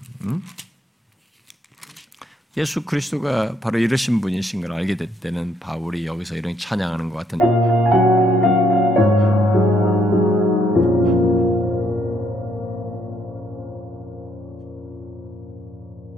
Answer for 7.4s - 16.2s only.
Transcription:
7.41 7.91 A#2 soft
7.41 7.85 F5 medium
7.86 7.93 G#5 soft
7.91 8.40 F#3 soft
7.91 8.40 C#4 soft
7.91 8.40 F#4 soft
7.91 8.43 F#5 medium
8.43 8.94 F#3 soft
8.43 8.94 C#4 soft
8.43 8.94 F#4 soft
8.43 8.97 F5 medium
8.96 9.51 G#2 soft
8.96 10.11 C#5 medium
9.54 10.08 F#3 soft
9.54 10.08 D#4 soft
9.54 10.09 G#4 soft
10.12 10.72 F#3 soft
10.12 10.72 D#4 soft
10.12 10.72 G#4 soft
10.75 14.56 A#1 soft
10.75 14.56 F2 soft
10.75 14.56 F3 soft
10.75 14.57 A#3 soft
10.75 14.57 C#4 soft
10.75 14.57 F4 soft
10.75 14.56 A#4 soft

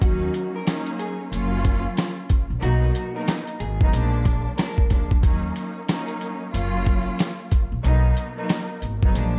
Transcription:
0.00 0.28 D#2 loud
0.00 0.62 F#3 loud
0.00 0.62 A#3 medium
0.00 0.62 C#4 medium
0.00 0.62 D#4 loud
0.00 0.52 F#4 medium
0.00 kick loud
0.00 closed hi-hat medium
0.34 closed hi-hat medium
0.56 0.66 A#4 medium
0.66 1.28 F#3 loud
0.66 1.28 A#3 medium
0.66 1.28 C#4 medium
0.66 1.28 D#4 loud
0.66 snare loud
0.66 closed hi-hat medium
0.87 closed hi-hat medium
0.99 1.18 G#4 medium
0.99 closed hi-hat medium
1.32 1.85 F#1 medium
1.32 2.39 F#3 loud
1.32 2.39 A#3 medium
1.32 2.39 C#4 loud
1.32 2.39 F4 loud
1.32 closed hi-hat medium
1.65 kick medium
1.65 closed hi-hat medium
1.97 snare loud
1.97 closed hi-hat loud
2.29 kick medium
2.29 closed hi-hat medium
2.50 2.60 A#1 medium
2.62 2.89 B1 loud
2.62 3.10 F#3 loud
2.62 3.10 A#3 medium
2.62 3.10 B3 medium
2.62 3.10 D#4 loud
2.62 3.12 F#4 loud
2.62 closed hi-hat medium
2.95 closed hi-hat medium
3.15 3.57 F#3 medium
3.15 3.57 A#3 loud
3.15 3.57 B3 medium
3.15 3.57 D#4 loud
3.15 3.27 A#4 medium
3.28 snare loud
3.28 closed hi-hat medium
3.47 closed hi-hat medium
3.60 3.87 G#1 loud
3.60 3.78 G#4 medium
3.60 closed hi-hat medium
3.81 3.98 F#3 medium
3.81 3.90 A#3 medium
3.81 3.98 B3 medium
3.81 3.98 D#4 loud
3.81 kick loud
3.91 4.46 A#1 loud
3.91 4.53 F3 loud
3.91 4.53 G#3 medium
3.91 4.53 A#3 loud
3.91 4.53 D4 loud
3.91 closed hi-hat medium
4.25 kick medium
4.25 closed hi-hat medium
4.58 4.88 F3 medium
4.58 4.88 G#3 medium
4.58 4.89 A#3 medium
4.58 4.89 D4 loud
4.58 4.87 A#4 medium
4.58 snare loud
4.58 closed hi-hat loud
4.78 kick medium
4.90 5.17 D2 medium
4.90 5.22 F3 medium
4.90 5.22 G#3 medium
4.90 5.20 A#3 medium
4.90 5.22 D4 medium
4.90 kick medium
4.90 snare soft
4.90 closed hi-hat medium
5.11 kick medium
5.21 5.50 D#2 loud
5.21 5.83 F#3 loud
5.21 5.83 A#3 medium
5.21 5.84 C#4 medium
5.21 5.84 D#4 loud
5.21 kick loud
5.21 closed hi-hat medium
5.56 closed hi-hat medium
5.88 6.50 F#3 medium
5.88 6.50 A#3 medium
5.88 6.50 C#4 medium
5.88 6.50 D#4 loud
5.88 snare loud
5.88 closed hi-hat loud
6.08 closed hi-hat medium
6.21 closed hi-hat medium
6.53 7.07 F#1 loud
6.53 7.60 F#3 loud
6.53 7.60 A#3 loud
6.53 7.61 C#4 medium
6.53 7.61 F4 loud
6.53 closed hi-hat medium
6.86 kick medium
6.86 closed hi-hat medium
7.19 snare loud
7.19 closed hi-hat loud
7.51 kick medium
7.51 closed hi-hat medium
7.72 7.82 A#1 medium
7.83 8.11 B1 loud
7.83 8.32 F#3 loud
7.83 8.32 A#3 medium
7.83 8.32 B3 medium
7.83 8.32 D#4 loud
7.83 closed hi-hat medium
8.17 closed hi-hat medium
8.37 8.79 F#3 medium
8.37 8.79 A#3 loud
8.37 8.79 B3 medium
8.37 8.79 D#4 loud
8.49 snare loud
8.49 closed hi-hat medium
8.82 9.08 G#1 loud
8.82 closed hi-hat medium
9.03 9.20 F#3 medium
9.03 9.12 A#3 medium
9.03 9.20 B3 medium
9.03 9.20 D#4 loud
9.03 kick loud
9.13 9.38 A#1 loud
9.13 9.38 F3 loud
9.13 9.38 G#3 medium
9.13 9.38 A#3 medium
9.13 9.38 D4 loud
9.13 closed hi-hat medium

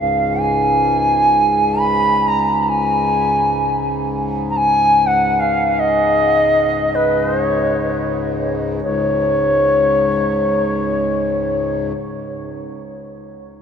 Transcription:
0.00 8.81 C#2 medium
0.00 8.80 G#2 medium
0.00 0.41 F5 medium
0.39 1.80 G#5 medium
1.79 2.29 B5 loud
2.28 2.62 A#5 medium
2.62 2.70 A#5 medium
2.68 3.88 G#5 medium
4.49 4.58 A#5 medium
4.56 5.08 G#5 loud
5.06 5.41 F#5 medium
5.39 5.81 F5 medium
5.79 6.96 D#5 loud
6.94 7.24 B4 medium
7.24 7.42 C5 medium
7.42 8.55 C#5 medium
8.82 11.93 C#2 medium
8.82 11.92 G#2 medium
8.82 11.87 C#5 medium

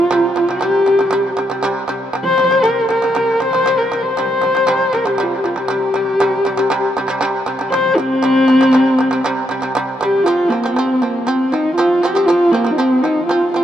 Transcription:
0.00 0.50 F4 medium
0.11 0.31 C3 loud
0.11 0.32 G3 loud
0.36 0.46 C3 medium
0.36 0.46 G3 medium
0.49 0.59 C3 medium
0.49 0.60 G3 medium
0.49 1.61 G4 medium
0.61 0.81 C3 medium
0.61 0.82 G3 medium
0.86 0.96 C3 medium
0.86 0.97 G3 medium
0.99 1.09 C3 medium
0.99 1.10 G3 medium
1.11 1.32 C3 loud
1.11 1.33 G3 loud
1.37 1.47 C3 medium
1.37 1.48 G3 medium
1.50 1.60 C3 medium
1.50 1.61 G3 medium
1.63 1.83 C3 medium
1.63 1.84 G3 loud
1.88 2.08 C3 medium
1.88 2.09 G3 medium
2.13 2.34 C3 medium
2.13 2.35 G3 medium
2.24 2.64 C5 loud
2.38 2.49 C3 medium
2.38 2.49 G3 medium
2.51 2.61 C3 medium
2.51 2.62 G3 medium
2.63 2.84 C3 medium
2.63 2.85 G3 medium
2.63 2.88 A#4 medium
2.89 2.99 C3 medium
2.89 3.00 G3 medium
2.89 3.41 A#4 medium
3.02 3.13 C3 medium
3.02 3.13 G3 medium
3.15 3.35 C3 medium
3.15 3.36 G3 medium
3.40 3.51 C3 medium
3.40 3.51 G3 medium
3.40 3.80 C5 loud
3.53 3.63 C3 medium
3.53 3.64 G3 medium
3.66 3.86 C3 medium
3.66 3.87 G3 medium
3.78 4.05 A#4 medium
3.92 4.12 C3 medium
3.92 4.13 G3 medium
4.03 4.95 C5 medium
4.17 4.37 C3 medium
4.17 4.38 G3 medium
4.41 4.52 C3 medium
4.41 4.53 G3 medium
4.55 4.65 C3 medium
4.55 4.66 G3 medium
4.67 4.87 C3 medium
4.67 4.88 G3 loud
4.93 5.03 C3 medium
4.93 5.04 G3 medium
4.93 5.07 A#4 medium
5.06 5.16 C3 medium
5.06 5.16 G3 medium
5.06 5.24 G4 medium
5.18 5.38 C3 medium
5.18 5.39 G3 medium
5.22 5.36 F4 medium
5.35 5.45 G4 medium
5.44 5.54 C3 medium
5.44 5.55 G3 medium
5.44 5.57 F4 medium
5.56 5.66 C3 medium
5.56 5.67 G3 medium
5.56 7.22 G4 medium
5.68 5.89 C3 medium
5.68 5.90 G3 medium
5.94 6.15 C3 medium
5.94 6.15 G3 medium
6.20 6.40 C3 loud
6.20 6.41 G3 loud
6.45 6.55 C3 medium
6.45 6.56 G3 medium
6.57 6.68 C3 medium
6.57 6.69 G3 medium
6.70 6.91 C3 medium
6.70 6.91 G3 loud
6.97 7.06 C3 medium
6.97 7.07 G3 medium
7.08 7.18 C3 medium
7.08 7.20 G3 medium
7.21 7.41 C3 medium
7.21 7.42 G3 loud
7.46 7.57 C3 medium
7.46 7.57 G3 medium
7.59 7.69 C3 medium
7.59 7.70 G3 medium
7.70 7.92 C3 medium
7.70 7.93 G3 medium
7.70 7.98 C5 medium
7.96 8.18 C3 medium
7.96 8.19 G3 medium
7.96 9.59 C4 loud
8.22 8.43 C3 medium
8.22 8.44 G3 medium
8.48 8.58 C3 medium
8.48 8.59 G3 medium
8.61 8.71 C3 medium
8.61 8.72 G3 medium
8.73 8.93 C3 medium
8.73 8.94 G3 medium
8.99 9.09 C3 medium
8.99 9.10 G3 medium
9.11 9.21 C3 medium
9.11 9.22 G3 medium
9.24 9.45 C3 medium
9.24 9.45 G3 loud
9.49 9.59 C3 medium
9.49 9.60 G3 medium
9.62 9.72 C3 medium
9.62 9.73 G3 medium
9.75 9.95 C3 loud
9.75 9.96 G3 loud
10.00 10.21 C3 medium
10.00 10.22 G3 medium
10.00 10.25 G4 medium
10.23 10.46 F3 medium
10.23 10.50 F4 medium
10.28 10.47 C4 loud
10.49 10.61 F3 medium
10.49 10.75 A#3 medium
10.49 10.62 C4 medium
10.64 10.74 F3 medium
10.64 10.75 C4 medium
10.73 10.97 F3 medium
10.73 11.03 C4 medium
10.79 10.98 C4 medium
11.01 11.22 F3 medium
11.01 11.28 A#3 medium
11.01 11.23 C4 medium
11.26 11.47 F3 medium
11.26 11.53 C4 medium
11.26 11.48 C4 medium
11.52 11.72 F3 medium
11.52 11.73 C4 medium
11.52 11.75 D#4 medium
11.76 11.98 F3 medium
11.76 11.99 C4 medium
11.76 12.03 F4 medium
12.02 12.13 F3 medium
12.02 12.14 C4 medium
12.02 12.27 G4 medium
12.15 12.25 F3 medium
12.15 12.26 C4 medium
12.26 12.48 F3 medium
12.26 12.53 F4 loud
12.30 12.49 C4 loud
12.52 12.63 F3 medium
12.52 12.72 A#3 medium
12.52 12.64 C4 medium
12.64 12.75 F3 medium
12.64 12.76 C4 medium
12.71 12.78 D#4 medium
12.77 12.99 F3 medium
12.77 13.03 C4 medium
12.77 12.99 C4 medium
13.02 13.24 F3 medium
13.02 13.25 C4 medium
13.02 13.26 D#4 medium
13.26 13.49 F3 medium
13.26 13.51 F4 medium
13.31 13.50 C4 medium
13.52 13.63 F3 medium
13.52 13.63 C4 medium
13.52 13.63 F4 medium

